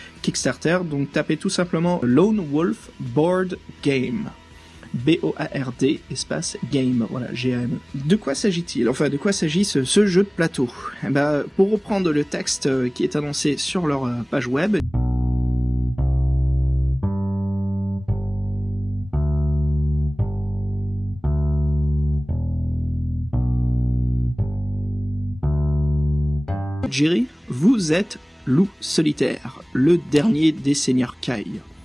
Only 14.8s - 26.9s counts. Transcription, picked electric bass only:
14.94 15.87 B1 medium
15.98 16.92 C2 medium
17.03 17.96 G2 medium
18.08 19.01 G1 medium
19.13 20.06 D2 medium
20.19 21.12 G1 medium
21.24 22.17 D2 medium
22.29 23.22 E1 medium
23.33 24.26 B1 medium
24.38 25.32 G1 medium
25.43 26.37 D2 medium

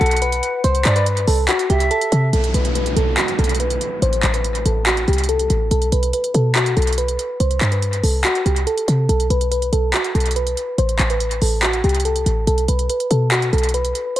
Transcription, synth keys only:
0.01 0.18 A4 medium
0.22 0.62 B4 medium
0.64 0.94 C5 loud
0.96 1.26 B4 medium
1.28 1.45 A4 medium
1.49 1.66 F#4 medium
1.70 1.87 G4 medium
1.91 2.31 A4 medium
2.33 2.50 A4 loud
2.54 2.71 B4 medium
2.75 2.92 B4 medium
2.97 3.14 A4 loud
3.17 3.35 F#4 medium
3.39 3.56 A4 medium
3.60 4.00 B4 medium
4.02 4.32 C5 loud
4.34 4.64 B4 medium
4.66 4.83 A4 medium
4.87 5.04 F#4 medium
5.08 5.25 G4 medium
5.29 5.69 A4 medium
5.71 5.88 A4 loud
5.92 6.09 B4 medium
6.14 6.31 B4 medium
6.34 6.51 A4 medium
6.56 6.73 F#4 medium
6.76 6.94 A4 medium
6.98 7.38 B4 medium
7.40 7.70 C5 loud
7.72 8.02 B4 medium
8.04 8.21 A4 medium
8.25 8.42 F#4 medium
8.46 8.63 G4 medium
8.67 9.07 A4 medium
9.09 9.26 A4 loud
9.30 9.47 B4 medium
9.51 9.68 B4 medium
9.73 9.90 A4 loud
9.94 10.11 F#4 medium
10.15 10.32 A4 medium
10.36 10.76 B4 medium
10.78 11.08 C5 loud
11.10 11.40 B4 medium
11.42 11.59 A4 medium
11.63 11.80 F#4 medium
11.84 12.01 G4 medium
12.05 12.45 A4 medium
12.47 12.64 A4 loud
12.68 12.85 B4 medium
12.90 13.07 B4 medium
13.10 13.28 A4 medium
13.32 13.49 F#4 medium
13.53 13.70 A4 medium
13.74 14.14 B4 medium
14.16 14.19 C5 loud

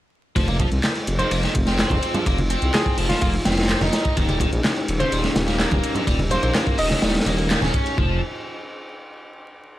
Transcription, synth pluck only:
1.19 1.38 C5 medium
2.74 3.07 G#4 medium
3.09 3.17 F4 medium
3.21 3.29 F4 medium
5.00 5.19 C5 medium
6.31 6.39 C5 medium
6.43 6.51 C5 medium
6.79 7.15 D#5 medium

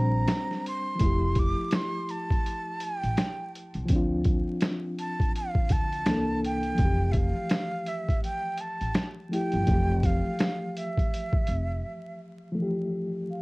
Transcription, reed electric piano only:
0.00 1.02 G3 medium
0.00 1.02 C4 medium
0.00 1.02 D4 medium
0.00 1.02 A#4 medium
0.00 1.02 C5 soft
0.95 3.83 F3 medium
0.95 3.84 A3 medium
1.02 3.86 E4 medium
1.02 3.88 G4 medium
3.86 6.00 F3 medium
3.86 6.02 C4 medium
3.93 6.04 D4 medium
3.93 6.05 F4 medium
6.06 6.78 E3 medium
6.06 6.79 A#3 medium
6.06 6.80 D4 medium
6.11 6.81 A4 medium
6.74 9.25 F3 medium
6.74 9.27 A3 medium
6.81 9.29 E3 medium
6.81 9.30 G4 medium
9.29 9.62 F3 soft
9.29 9.65 A3 soft
9.29 9.68 E4 soft
9.34 9.69 G4 medium
9.63 12.50 F3 medium
9.63 12.52 A3 medium
9.70 12.54 E3 medium
9.70 12.56 G4 medium
12.52 13.42 F3 medium
12.52 13.42 A3 medium
12.59 13.42 E3 medium
12.59 13.42 G4 medium

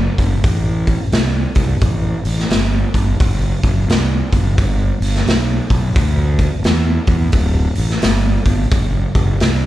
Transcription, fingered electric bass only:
0.18 0.38 F#1 medium
0.44 0.96 A1 medium
1.13 1.45 C2 medium
1.56 1.75 C2 medium
1.82 2.14 A1 medium
2.25 2.45 A1 medium
2.50 2.83 G1 medium
2.94 3.14 G1 medium
3.20 3.52 F#1 medium
3.63 3.83 F#1 medium
3.88 4.21 C2 medium
4.32 4.52 F#1 medium
4.58 4.90 G1 medium
5.00 5.20 G1 medium
5.26 5.59 B1 medium
5.70 5.89 B1 medium
5.96 6.47 D2 medium
6.65 6.97 E2 medium
7.08 7.27 E2 medium
7.33 7.66 D1 medium
7.78 7.97 A1 medium
8.04 8.36 G1 medium
8.46 8.65 G1 medium
8.72 9.04 F#1 medium
9.15 9.34 F#1 medium
9.41 9.66 C2 medium

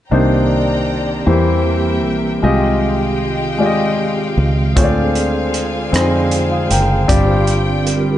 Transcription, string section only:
0.10 2.41 C5 medium
0.10 1.26 D5 soft
0.10 1.25 G5 soft
0.10 1.26 A#5 medium
1.27 2.42 A#4 soft
1.27 2.42 E5 soft
1.27 2.41 G5 medium
2.42 4.74 G#3 medium
2.42 4.74 D#5 soft
2.42 8.18 F5 medium
2.42 4.74 G5 medium
4.75 8.18 C5 medium
4.75 7.07 D5 medium
4.75 7.07 G#5 medium
7.09 8.18 D5 medium
7.09 8.18 G5 medium

